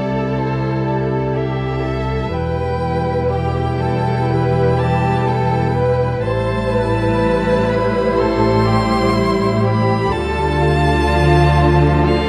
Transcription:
Already playing: double bass section C2, cello section C2, viola section G3 E4, violin section A4, violin D5
0.38 violin C5
0.87 violin D5
1.36 violin section G4, violin E5
1.84 violin section A4
2.32 double bass section E1, cello section E2, viola section G3 E4, violin section B4, violin G5
3.30 violin section G4, violin G5
3.80 violin section A4
4.30 violin section B4
4.79 violin section G4, violin A5
5.27 violin section A4, violin G5
5.75 violin section B4
6.22 double bass section A1, cello section A2, viola section G3 E4, violin section C5, violin A5
6.72 violin section B4
7.69 violin B5
8.17 violin section A4, violin C6
8.67 violin section G4
9.15 violin section E4
9.63 violin section G4, violin B5
10.11 double bass section D2, cello section D3, viola section F4, violin section A4, violin A5
10.60 violin section F4
11.08 viola section F3
12.05 violin section A4, violin F5

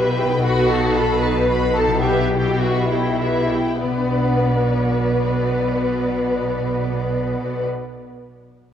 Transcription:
Already playing: double bass section B1, harp B2 E4 G4 B4 B5, cello section B2, viola section G4 B4, violin section B4 E5
0.17 viola section E4 G4, violin section G5
0.25 harp B2
0.29 harp D#4
0.33 harp A4
0.38 harp B4
0.42 double bass section B1, cello section B2, violin section F#4 B5, viola section F#4 B4
0.70 viola section D#4 A4, violin section A5
0.95 viola section F#4 B4, violin section A4 B5
1.21 viola section D#4 A4, violin section B4 A5
1.49 viola section F#4 B4, violin section B5
1.75 viola section D#4 A4, violin section A4 A5
1.86 harp B2 E4
1.95 harp G4
2.00 violin section G4 E5, harp B4
2.06 viola section G4 B4
2.31 viola section E4 G4, violin section G5
2.59 violin section F#4 E5, viola section G4
2.63 viola section B4
2.90 violin section E4 G5, viola section E4 G4
3.20 viola section G4 B4, violin section E5
3.52 viola section E4 G4, violin section G5
3.83 double bass section B1, cello section B2, harp B2, violin section B3 D5, viola section B3 B4
3.91 harp B3
3.98 harp D4
4.04 harp F#4
4.12 harp B4
4.19 harp F#5

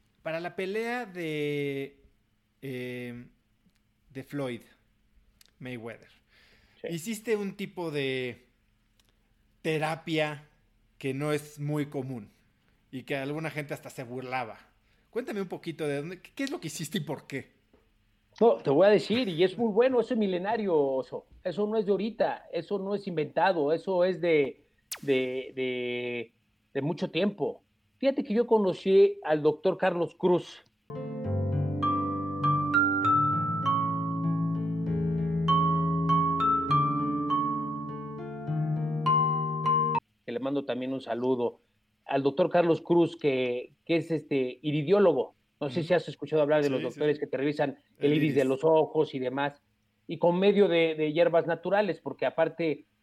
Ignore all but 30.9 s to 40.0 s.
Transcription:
Already playing: harp D3 A3 F4
30.95 harp C4
31.24 harp G2
31.52 harp D3
31.83 harp B3, celesta D6
32.43 harp D3, celesta D6
32.73 harp G3, celesta F6
33.02 harp A2, celesta E6
33.33 harp E3
33.62 harp C#4, celesta C#6
34.23 harp E3
34.55 harp A3
34.86 harp E2
35.18 harp E3
35.48 harp C#4, celesta C#6
36.09 harp E3, celesta C#6
36.39 harp A3, celesta E6
36.68 harp D3, celesta D6
36.99 harp A3
37.29 harp A4, celesta C#6
37.89 harp A3
38.18 harp F4
38.47 harp D#3
38.76 harp A#3
39.06 harp G4, celesta C6
39.64 harp A#3, celesta C6
39.95 celesta A#5

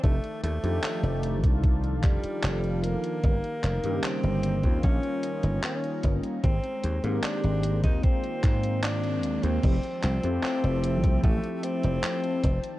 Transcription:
Already playing: analog synth pad D#3 D5 G5 A5
0.03 slap bass F1, analog polysynth F3 A3 D4 D#4 G4, tenor saxophone A3, kick, closed hi-hat
0.24 closed hi-hat
0.43 slap bass D#2, tenor saxophone A3, closed hi-hat
0.63 slap bass F2, analog polysynth F3 A3 D4 D#4 G4, closed hi-hat
0.84 clap, closed hi-hat
1.03 slap bass F1, closed hi-hat
1.23 analog synth pad F5, closed hi-hat
1.42 slap bass C2, analog polysynth F3 D4 D#4 F4 A4, kick, closed hi-hat
1.64 kick, closed hi-hat
1.84 closed hi-hat
2.03 slap bass F1, tenor saxophone G3, kick, clap, closed hi-hat
2.24 muted slap bass stroke, closed hi-hat
2.43 slap bass F1, clap, closed hi-hat
2.64 closed hi-hat
2.83 tenor saxophone A#3, closed hi-hat
3.04 closed hi-hat
3.23 slap bass G1, analog polysynth D#3 G3 A#3 C#4 G4, analog synth pad D#5 G5 A#5, kick, closed hi-hat
3.44 closed hi-hat
3.64 slap bass F1, clap, closed hi-hat
3.83 slap bass G2, analog polysynth C#3 D#3 G3 A#3 G4, closed hi-hat
4.03 tenor saxophone C4, clap, closed hi-hat
4.23 slap bass G1, closed hi-hat
4.43 closed hi-hat
4.62 slap bass D#2, analog polysynth D#3 G3 A#3 C#4 F4, kick, closed hi-hat
4.83 slap bass A#1, tenor saxophone C#4, kick, closed hi-hat
5.03 closed hi-hat
5.23 closed hi-hat
5.43 slap bass G1, closed hi-hat
5.63 tenor saxophone C#4, clap, closed hi-hat
5.84 closed hi-hat
6.03 slap bass G1, kick, closed hi-hat
6.24 closed hi-hat
6.43 slap bass G#1, analog polysynth D#3 G#3 A#3 C4 G4, analog synth pad G#3 C5 G5, tenor saxophone C4, kick, closed hi-hat
6.64 closed hi-hat
6.84 slap bass D#2, closed hi-hat
7.03 slap bass G#2, analog polysynth D#3 G#3 A#3 C4 G4, tenor saxophone A#3, closed hi-hat
7.23 tenor saxophone D4, clap, closed hi-hat
7.44 slap bass G#1, closed hi-hat
7.63 closed hi-hat
7.82 slap bass D#2, analog polysynth D#3 G#3 A#3 C4 F4, tenor saxophone D#4, kick, closed hi-hat
8.03 tenor saxophone C4, kick, closed hi-hat
8.24 closed hi-hat
8.44 slap bass G#2, kick, clap, closed hi-hat
8.63 closed hi-hat
8.83 tenor saxophone D4, clap, closed hi-hat
9.04 closed hi-hat
9.23 slap bass D#2, closed hi-hat
9.43 slap bass D#2, tenor saxophone C4, closed hi-hat
9.62 slap bass F1, analog polysynth F3 A3 C4 E4 G4, analog synth pad F3 E5 G5 A5, kick, closed hi-hat, crash
9.83 closed hi-hat
10.03 slap bass C2, tenor saxophone C4, clap, closed hi-hat
10.22 slap bass F2, analog polysynth F3 A3 C4 E4 G4, closed hi-hat
10.43 clap, closed hi-hat
10.64 slap bass F1, closed hi-hat
10.84 closed hi-hat
11.02 slap bass C2, analog polysynth F3 A3 C4 E4 G4, kick, closed hi-hat
11.23 slap bass A1, tenor saxophone A3, kick, closed hi-hat
11.44 closed hi-hat
11.63 tenor saxophone C4, closed hi-hat
11.83 slap bass F1, closed hi-hat
12.03 clap, closed hi-hat
12.24 closed hi-hat
12.44 slap bass F1, analog synth pad D#3 D5, kick, closed hi-hat
12.64 closed hi-hat

